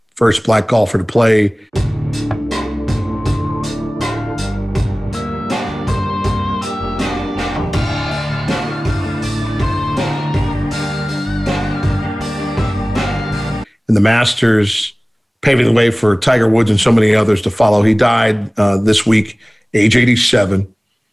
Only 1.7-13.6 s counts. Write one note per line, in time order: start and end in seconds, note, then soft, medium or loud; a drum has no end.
1.73 2.31 D1 medium
1.73 3.63 D2 medium
1.73 4.34 E3 soft
1.73 7.68 F3 medium
1.73 7.68 D4 soft
1.73 4.34 A4 medium
1.73 kick medium
1.73 closed hi-hat medium
2.12 3.24 D3 medium
2.12 2.48 E5 medium
2.12 closed hi-hat medium
2.31 2.88 C2 medium
2.49 4.00 A3 medium
2.49 2.88 D5 medium
2.49 cross-stick medium
2.49 closed hi-hat medium
2.88 3.30 A1 medium
2.88 4.37 A2 medium
2.88 3.65 C5 medium
2.88 kick medium
2.88 closed hi-hat medium
3.25 4.37 D3 medium
3.25 kick medium
3.25 closed hi-hat medium
3.42 3.85 D1 medium
3.63 4.38 E4 medium
3.63 4.01 D5 medium
3.63 closed hi-hat medium
3.99 4.28 D1 medium
3.99 4.38 A3 medium
3.99 4.53 F5 medium
3.99 cross-stick medium
3.99 closed hi-hat medium
4.37 5.11 G1 medium
4.37 4.75 G2 medium
4.37 7.70 G4 soft
4.37 closed hi-hat medium
4.75 6.62 G2 medium
4.75 kick medium
4.75 closed hi-hat medium
5.11 5.40 D2 medium
5.11 6.23 A#3 medium
5.11 5.51 E5 medium
5.11 closed hi-hat soft
5.50 6.99 D4 medium
5.50 5.89 D5 medium
5.50 snare medium
5.50 closed hi-hat medium
5.68 6.10 D2 medium
5.87 7.74 G3 medium
5.87 6.65 C5 medium
5.87 kick medium
5.87 closed hi-hat medium
6.24 6.52 C2 medium
6.24 7.74 A#3 medium
6.24 kick medium
6.24 closed hi-hat medium
6.61 7.36 G4 medium
6.61 6.96 E5 medium
6.61 closed hi-hat soft
6.80 7.22 F1 medium
6.99 7.74 D4 medium
6.99 7.51 D5 medium
6.99 snare medium
6.99 closed hi-hat medium
7.35 7.64 F1 medium
7.35 7.74 G4 medium
7.35 snare soft
7.55 floor tom medium
7.73 8.02 D1 medium
7.73 8.46 D2 medium
7.73 8.10 A2 medium
7.73 8.10 D3 medium
7.73 8.10 A3 medium
7.73 8.10 E4 medium
7.73 13.64 D5 medium
7.73 9.23 F5 medium
7.73 10.32 A5 medium
7.73 kick loud
7.73 crash medium
8.11 muted clean electric guitar stroke soft
8.11 open hi-hat soft
8.29 8.57 D1 medium
8.47 9.04 D2 medium
8.47 8.84 A2 medium
8.47 8.67 D3 medium
8.47 8.66 A3 medium
8.47 8.65 E4 medium
8.47 snare medium
8.47 open hi-hat medium
8.66 8.85 D3 soft
8.66 8.85 A3 medium
8.66 8.86 E4 medium
8.85 9.13 D2 medium
8.85 9.41 A2 medium
8.85 9.05 D3 medium
8.85 9.04 A3 medium
8.85 9.02 E4 medium
8.85 kick medium
8.85 open hi-hat soft
9.04 9.42 D3 medium
9.04 9.41 A3 medium
9.04 9.40 E4 medium
9.22 9.64 A1 medium
9.22 9.58 D5 medium
9.22 open hi-hat medium
9.42 9.60 D3 medium
9.42 9.61 A3 medium
9.42 9.61 E4 medium
9.59 9.97 A2 medium
9.59 9.97 D3 medium
9.59 9.97 A3 medium
9.59 9.99 E4 medium
9.59 9.96 C5 medium
9.59 kick medium
9.59 open hi-hat soft
9.77 10.06 D1 medium
9.96 10.32 D2 medium
9.96 10.33 A2 medium
9.96 10.17 D3 medium
9.96 10.16 A3 medium
9.96 10.15 E4 medium
9.96 10.50 A#4 medium
9.96 snare loud
9.96 open hi-hat medium
10.16 10.33 D3 medium
10.16 10.33 A3 medium
10.16 10.32 E4 medium
10.34 10.62 G1 medium
10.34 10.70 G2 medium
10.34 10.71 D3 medium
10.34 10.55 G3 medium
10.34 10.54 A#3 medium
10.34 10.54 D4 medium
10.34 10.53 G4 loud
10.34 13.64 G5 medium
10.34 13.64 A#5 medium
10.34 kick medium
10.34 open hi-hat soft
10.54 10.71 G3 soft
10.54 10.72 A#3 medium
10.54 10.73 D4 medium
10.54 10.72 G4 medium
10.71 11.13 D2 medium
10.71 11.44 G2 medium
10.71 11.45 D3 medium
10.71 11.07 G3 medium
10.71 11.08 A#3 medium
10.71 11.09 D4 medium
10.71 11.08 G4 medium
10.71 11.26 F5 medium
10.71 open hi-hat medium
11.08 muted clean electric guitar stroke soft
11.08 open hi-hat soft
11.26 11.68 G1 medium
11.26 11.41 F#5 medium
11.41 11.57 F5 medium
11.45 12.01 G2 medium
11.45 12.02 D3 medium
11.45 11.65 G3 medium
11.45 11.65 A#3 medium
11.45 11.65 D4 medium
11.45 11.63 G4 medium
11.45 snare medium
11.45 open hi-hat medium
11.57 11.72 F#5 medium
11.64 11.82 G3 soft
11.64 11.83 A#3 medium
11.64 11.84 D4 medium
11.64 11.84 G4 medium
11.72 12.21 F5 medium
11.83 11.97 G1 medium
11.83 12.03 G3 medium
11.83 12.02 A#3 medium
11.83 12.02 D4 medium
11.83 12.00 G4 medium
11.83 kick medium
11.83 open hi-hat soft
12.02 12.40 G3 medium
12.02 12.40 A#3 medium
12.02 12.40 D4 medium
12.02 12.38 G4 medium
12.19 12.61 D2 medium
12.19 12.58 D5 medium
12.19 open hi-hat soft
12.39 12.56 G3 medium
12.39 12.57 A#3 medium
12.39 12.58 D4 medium
12.39 12.59 G4 medium
12.57 12.95 G3 medium
12.57 12.95 A#3 medium
12.57 12.96 D4 medium
12.57 12.96 G4 medium
12.57 12.69 E5 medium
12.57 kick medium
12.57 open hi-hat soft
12.75 13.17 G1 medium
12.95 13.50 G2 medium
12.95 13.51 D3 medium
12.95 13.15 G3 medium
12.95 13.14 A#3 medium
12.95 13.14 D4 medium
12.95 13.12 G4 medium
12.95 13.47 F5 medium
12.95 snare loud
12.95 open hi-hat medium
13.14 13.30 G3 medium
13.14 13.31 A#3 medium
13.14 13.33 D4 medium
13.14 13.33 G4 medium
13.30 13.59 A#1 medium
13.30 13.51 G3 medium
13.30 13.50 A#3 medium
13.30 13.51 D4 medium
13.30 13.49 G4 medium
13.30 open hi-hat soft
13.50 13.64 G3 soft
13.50 13.64 A#3 medium
13.50 13.64 D4 medium
13.50 13.64 G4 medium